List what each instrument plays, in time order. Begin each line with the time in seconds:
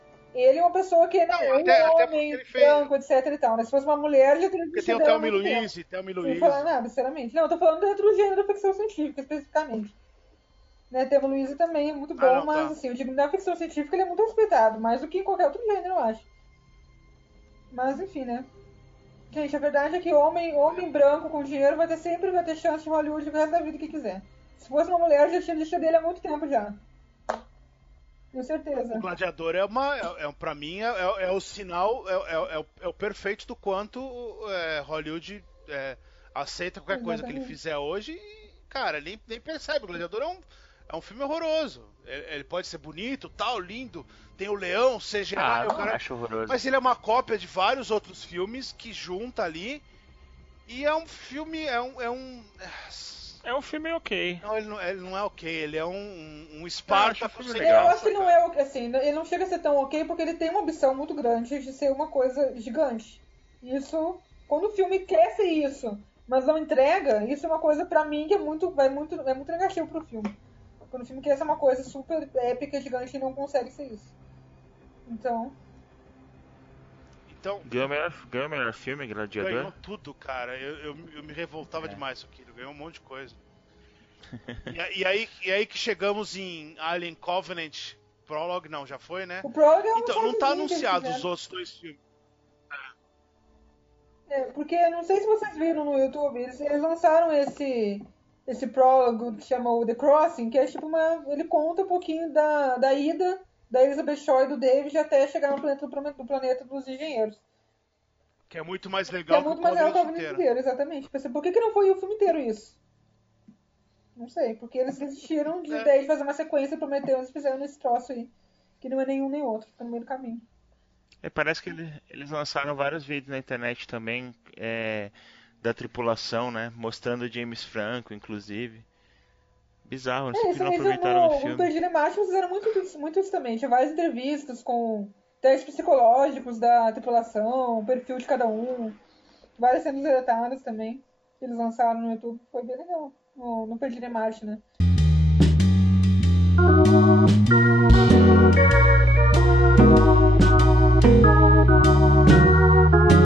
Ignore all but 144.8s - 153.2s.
Already playing: tonewheel organ F2
144.98 tonewheel organ D#2, ride
145.40 snare
145.59 tonewheel organ F#2, hi-hat pedal, ride
146.03 ride
146.22 tonewheel organ F2, ride
146.58 tonewheel organ F4
146.68 tonewheel organ D#4 F#4
146.85 tonewheel organ G#2, hi-hat pedal, ride
147.27 snare, ride
147.46 tonewheel organ A#2, ride
147.51 tonewheel organ F4 A#4
147.90 tonewheel organ F#4, kick, crash
147.94 tonewheel organ A#4
148.09 tonewheel organ F2, hollow-body jazz guitar G#3 B3 D4, hi-hat pedal
148.53 tonewheel organ A#4 C#5, ride
148.71 tonewheel organ A#1, ride
149.07 tonewheel organ C#5
149.16 tonewheel organ A#4 D5
149.33 tonewheel organ B1 F4 A#4, hi-hat pedal, ride
149.77 hollow-body jazz guitar G#3 B3 F#4 A#4, tonewheel organ D#4 F#4, ride
149.96 tonewheel organ G#1, ride
150.40 tonewheel organ D#4 F#4, snare
150.58 tonewheel organ A#1, hi-hat pedal, ride
151.02 hollow-body jazz guitar G#3 B3 F#4 A#4, ride
151.21 tonewheel organ B1 D#4 G#4
151.68 tonewheel organ D#4 F#4
151.84 tonewheel organ C#2, hi-hat pedal, ride
152.27 hollow-body jazz guitar D#3 F#3 C#4 F4, tonewheel organ F#4, snare, ride
152.31 tonewheel organ A#4
152.47 tonewheel organ D#2
152.93 tonewheel organ F4 G#4
153.09 tonewheel organ F2, hollow-body jazz guitar D#3 F#3 C#4 F4, hi-hat pedal, ride